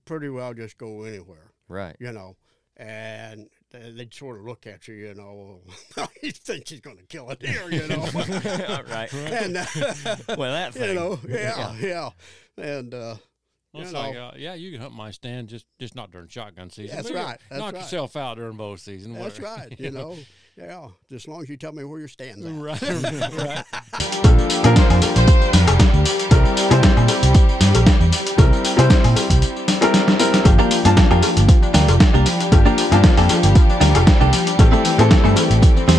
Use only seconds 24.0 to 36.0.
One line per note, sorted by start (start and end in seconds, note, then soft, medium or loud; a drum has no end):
24.00 24.21 F3 loud
24.00 30.44 G3 medium
24.00 24.22 A#3 medium
24.00 24.22 D4 medium
24.00 30.44 G4 medium
24.00 24.22 A#4 loud
24.12 closed hi-hat medium
24.12 tambourine soft
24.24 24.35 A#1 loud
24.24 24.61 F3 medium
24.24 24.61 A#3 medium
24.24 24.61 D4 medium
24.24 24.61 A4 medium
24.24 kick loud
24.24 closed hi-hat medium
24.24 tambourine soft
24.24 cowbell medium
24.38 tambourine soft
24.50 open hi-hat loud
24.50 tambourine medium
24.64 24.74 A#2 medium
24.64 26.28 F3 loud
24.64 26.29 A#3 medium
24.64 26.29 D4 medium
24.64 26.29 A#4 loud
24.64 closed hi-hat medium
24.64 tambourine soft
24.64 high woodblock medium
24.76 24.85 C5 medium
24.76 kick loud
24.76 snare loud
24.76 closed hi-hat medium
24.76 tambourine soft
24.90 25.00 F2 medium
24.90 24.98 C5 medium
24.90 open hi-hat medium
24.90 tambourine soft
24.90 high woodblock medium
25.02 muted fingered electric bass stroke soft
25.02 open hi-hat loud
25.02 tambourine medium
25.02 cowbell medium
25.16 25.25 A#1 medium
25.16 25.88 C5 loud
25.16 closed hi-hat medium
25.16 tambourine soft
25.28 kick loud
25.28 closed hi-hat medium
25.28 tambourine soft
25.42 tambourine soft
25.53 25.65 F2 medium
25.53 snare medium
25.53 open hi-hat loud
25.53 tambourine medium
25.67 25.77 F1 medium
25.67 closed hi-hat medium
25.67 tambourine soft
25.67 cowbell loud
25.67 high woodblock medium
25.80 kick loud
25.80 snare loud
25.80 closed hi-hat medium
25.80 tambourine soft
25.94 26.03 D2 medium
25.94 tambourine soft
26.05 open hi-hat loud
26.05 tambourine medium
26.19 closed hi-hat medium
26.19 tambourine soft
26.31 26.42 C2 loud
26.31 26.68 G3 medium
26.31 26.68 C4 medium
26.31 26.68 E4 medium
26.31 26.68 A#4 medium
26.31 kick loud
26.31 closed hi-hat medium
26.31 tambourine soft
26.31 cowbell medium
26.45 tambourine soft
26.57 open hi-hat loud
26.57 tambourine medium
26.70 26.80 C3 medium
26.70 28.35 G3 loud
26.70 28.35 C4 medium
26.70 28.36 E4 medium
26.70 28.36 C5 loud
26.70 closed hi-hat medium
26.70 tambourine soft
26.70 high woodblock medium
26.83 kick loud
26.83 snare loud
26.83 closed hi-hat medium
26.83 tambourine soft
26.97 27.06 A#2 medium
26.97 tambourine soft
26.97 high woodblock medium
27.08 open hi-hat loud
27.08 tambourine medium
27.08 cowbell medium
27.23 27.32 C2 medium
27.23 closed hi-hat medium
27.23 tambourine soft
27.34 kick loud
27.34 closed hi-hat medium
27.34 tambourine soft
27.49 tambourine soft
27.61 27.72 G2 medium
27.61 snare medium
27.61 open hi-hat loud
27.61 tambourine medium
27.75 27.84 A#1 medium
27.75 closed hi-hat medium
27.75 tambourine soft
27.75 cowbell medium
27.86 kick loud
27.86 snare loud
27.86 closed hi-hat medium
27.86 tambourine soft
28.01 28.10 E2 medium
28.01 tambourine soft
28.12 open hi-hat loud
28.12 tambourine medium
28.27 closed hi-hat medium
28.27 tambourine soft
28.38 28.49 C2 loud
28.38 28.75 G3 medium
28.38 28.75 C4 medium
28.38 28.75 E4 medium
28.38 28.75 A#4 medium
28.38 kick loud
28.38 closed hi-hat medium
28.38 tambourine soft
28.38 cowbell medium
28.53 tambourine soft
28.65 open hi-hat loud
28.65 tambourine medium
28.77 28.88 C3 medium
28.77 29.78 G3 loud
28.77 29.79 C4 medium
28.77 29.79 E4 medium
28.77 29.79 C5 loud
28.77 closed hi-hat medium
28.77 tambourine soft
28.77 high woodblock medium
28.90 kick loud
28.90 snare loud
28.90 closed hi-hat medium
28.90 tambourine soft
29.04 29.14 A#2 medium
29.04 open hi-hat medium
29.04 tambourine soft
29.04 high woodblock medium
29.16 muted fingered electric bass stroke soft
29.16 open hi-hat loud
29.16 tambourine medium
29.16 cowbell medium
29.30 29.42 C2 medium
29.30 kick medium
29.30 closed hi-hat medium
29.30 tambourine soft
29.42 closed hi-hat medium
29.42 tambourine soft
29.56 tambourine soft
29.68 snare medium
29.68 open hi-hat loud
29.68 tambourine medium
29.81 30.16 G3 medium
29.81 30.16 C4 medium
29.81 30.17 E4 medium
29.81 30.17 A#4 loud
29.81 closed hi-hat medium
29.81 tambourine soft
29.81 cowbell medium
29.81 high woodblock medium
29.94 snare medium
29.94 closed hi-hat medium
29.94 tambourine soft
30.08 snare medium
30.08 tambourine soft
30.19 30.42 G3 medium
30.19 30.43 C4 medium
30.19 30.43 E4 medium
30.19 30.43 A#4 loud
30.19 open hi-hat loud
30.19 tambourine medium
30.34 snare medium
30.34 closed hi-hat medium
30.34 tambourine soft
30.45 30.56 G1 loud
30.45 30.82 F3 medium
30.45 30.55 F3 loud
30.45 35.98 G3 medium
30.45 30.82 A#3 medium
30.45 30.82 D4 medium
30.45 35.98 G4 medium
30.45 30.82 G4 medium
30.45 kick loud
30.45 closed hi-hat medium
30.45 tambourine soft
30.45 cowbell medium
30.59 30.67 A#3 loud
30.59 30.78 D4 loud
30.59 30.78 F4 medium
30.59 30.78 G4 loud
30.59 30.78 A#4 loud
30.59 tambourine soft
30.71 30.77 F3 loud
30.71 open hi-hat loud
30.71 tambourine medium
30.85 30.94 G2 medium
30.85 32.49 F3 loud
30.85 32.49 A#3 medium
30.85 30.93 D4 medium
30.85 32.50 D4 medium
30.85 32.50 A5 loud
30.85 closed hi-hat medium
30.85 tambourine soft
30.85 high woodblock medium
30.96 31.06 F3 loud
30.96 muted clean electric guitar stroke soft
30.96 kick loud
30.96 snare loud
30.96 closed hi-hat medium
30.96 tambourine soft
31.11 31.20 F2 medium
31.11 31.19 A#3 loud
31.11 31.30 D4 medium
31.11 31.30 F4 medium
31.11 31.30 G4 medium
31.11 31.30 A#4 medium
31.11 tambourine soft
31.11 high woodblock medium
31.22 31.32 F3 loud
31.22 open hi-hat loud
31.22 tambourine medium
31.22 cowbell medium
31.37 31.46 G1 medium
31.37 31.45 A#3 medium
31.37 closed hi-hat medium
31.37 tambourine soft
31.48 31.58 F3 loud
31.48 muted clean electric guitar stroke soft
31.48 kick loud
31.48 closed hi-hat medium
31.48 tambourine soft
31.63 31.71 D4 loud
31.63 tambourine soft
31.74 31.85 D2 medium
31.74 31.88 F3 medium
31.74 31.94 D4 loud
31.74 31.94 F4 medium
31.74 31.94 G4 loud
31.74 31.95 A#4 loud
31.74 snare medium
31.74 open hi-hat loud
31.74 tambourine medium
31.88 31.98 F1 medium
31.88 31.97 F4 medium
31.88 closed hi-hat medium
31.88 tambourine soft
31.88 cowbell medium
32.00 32.10 F3 loud
32.00 kick loud
32.00 snare loud
32.00 closed hi-hat medium
32.00 tambourine soft
32.14 32.24 C2 medium
32.14 32.19 A#3 medium
32.14 32.26 D4 medium
32.14 32.26 F4 medium
32.14 32.26 G4 medium
32.14 32.26 A#4 medium
32.14 tambourine soft
32.26 32.40 F3 loud
32.26 open hi-hat loud
32.26 tambourine medium
32.40 32.49 D4 medium
32.40 muted clean electric guitar stroke soft
32.40 closed hi-hat medium
32.40 tambourine soft
32.52 32.63 G1 loud
32.52 32.89 F3 medium
32.52 32.62 F3 loud
32.52 32.89 A#3 medium
32.52 32.89 D4 medium
32.52 32.89 G4 medium
32.52 kick loud
32.52 closed hi-hat medium
32.52 tambourine soft
32.52 cowbell medium
32.66 32.74 A#3 loud
32.66 32.85 D4 loud
32.66 32.85 F4 medium
32.66 32.85 G4 loud
32.66 32.85 A#4 loud
32.66 tambourine soft
32.78 32.84 F3 loud
32.78 open hi-hat loud
32.78 tambourine medium
32.91 33.01 G2 medium
32.91 34.56 F3 loud
32.91 34.56 A#3 medium
32.91 33.00 D4 medium
32.91 34.57 D4 medium
32.91 34.57 A5 loud
32.91 closed hi-hat medium
32.91 tambourine soft
32.91 high woodblock medium
33.04 33.13 F3 loud
33.04 muted clean electric guitar stroke soft
33.04 kick loud
33.04 snare loud
33.04 closed hi-hat medium
33.04 tambourine soft
33.17 33.27 F2 medium
33.17 33.26 A#3 loud
33.17 33.37 D4 medium
33.17 33.37 F4 medium
33.17 33.37 G4 medium
33.17 33.37 A4 loud
33.17 open hi-hat medium
33.17 tambourine soft
33.17 high woodblock medium
33.29 33.40 F3 loud
33.29 muted fingered electric bass stroke soft
33.29 open hi-hat loud
33.29 tambourine medium
33.29 cowbell medium
33.43 33.53 G1 medium
33.43 33.52 A#3 medium
33.43 closed hi-hat medium
33.43 tambourine soft
33.55 33.65 F3 loud
33.55 muted clean electric guitar stroke soft
33.55 kick loud
33.55 closed hi-hat medium
33.55 tambourine soft
33.69 33.78 D4 loud
33.69 tambourine soft
33.80 33.92 D2 medium
33.80 33.95 F3 medium
33.80 34.01 D4 loud
33.80 34.01 F4 medium
33.80 34.01 G4 loud
33.80 34.01 A#4 loud
33.80 snare medium
33.80 open hi-hat loud
33.80 tambourine medium
33.95 34.05 F1 medium
33.95 34.04 F4 medium
33.95 closed hi-hat medium
33.95 tambourine soft
33.95 cowbell medium
33.95 high woodblock medium
34.07 34.17 F3 loud
34.07 kick loud
34.07 snare loud
34.07 closed hi-hat medium
34.07 tambourine soft
34.20 34.31 C2 medium
34.20 34.26 A#3 medium
34.20 34.33 D4 medium
34.20 34.33 F4 medium
34.20 34.33 G4 medium
34.20 34.33 A4 medium
34.20 tambourine soft
34.33 34.47 F3 loud
34.33 open hi-hat loud
34.33 tambourine medium
34.46 34.55 D4 medium
34.46 muted clean electric guitar stroke soft
34.46 closed hi-hat medium
34.46 tambourine soft
34.59 34.70 A1 loud
34.59 34.96 E3 medium
34.59 34.69 E3 loud
34.59 34.96 A3 medium
34.59 34.96 C4 medium
34.59 34.96 G4 medium
34.59 kick loud
34.59 closed hi-hat soft
34.59 tambourine soft
34.59 cowbell loud
34.72 34.81 A3 loud
34.72 34.91 C4 loud
34.72 34.92 E4 medium
34.72 34.92 G4 loud
34.72 34.92 A4 loud
34.72 tambourine soft
34.85 34.91 E3 loud
34.85 open hi-hat loud
34.85 tambourine medium
34.98 35.08 A2 medium
34.98 35.98 E3 loud
34.98 35.98 A3 loud
34.98 35.07 C4 medium
34.98 35.98 C4 medium
34.98 35.98 A4 loud
34.98 closed hi-hat medium
34.98 tambourine soft
34.98 high woodblock medium
35.10 35.20 E3 loud
35.10 muted clean electric guitar stroke soft
35.10 kick loud
35.10 snare loud
35.10 closed hi-hat medium
35.10 tambourine soft
35.24 35.34 G2 medium
35.24 35.33 A3 loud
35.24 35.43 C4 medium
35.24 35.43 E4 medium
35.24 35.43 G4 medium
35.24 35.43 A4 medium
35.24 tambourine soft
35.24 high woodblock medium
35.36 35.46 E3 loud
35.36 open hi-hat loud
35.36 tambourine medium
35.36 cowbell medium
35.50 35.60 A1 medium
35.50 35.59 A3 medium
35.50 closed hi-hat medium
35.50 tambourine soft
35.62 35.72 E3 loud
35.62 muted clean electric guitar stroke soft
35.62 kick loud
35.62 closed hi-hat medium
35.62 tambourine soft
35.76 35.85 C4 loud
35.76 tambourine soft
35.88 35.98 E2 medium
35.88 35.98 E3 medium
35.88 35.98 C4 loud
35.88 35.98 E4 medium
35.88 35.98 G4 loud
35.88 35.98 C5 loud
35.88 snare medium
35.88 open hi-hat loud
35.88 tambourine medium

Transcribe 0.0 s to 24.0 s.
pretty well just go anywhere. Right. You know. And they'd sort of look at you, you know. you think she's going to kill a deer, you know. right. and uh, Well, that thing. you know, yeah, yeah, and uh, Well, you it's know, like, uh, yeah, you can hunt my stand, just just not during shotgun season. That's Maybe right, that's knock right. yourself out during bow season. that's whatever. right. You know, yeah, just as long as you tell me where your stands at. right, right.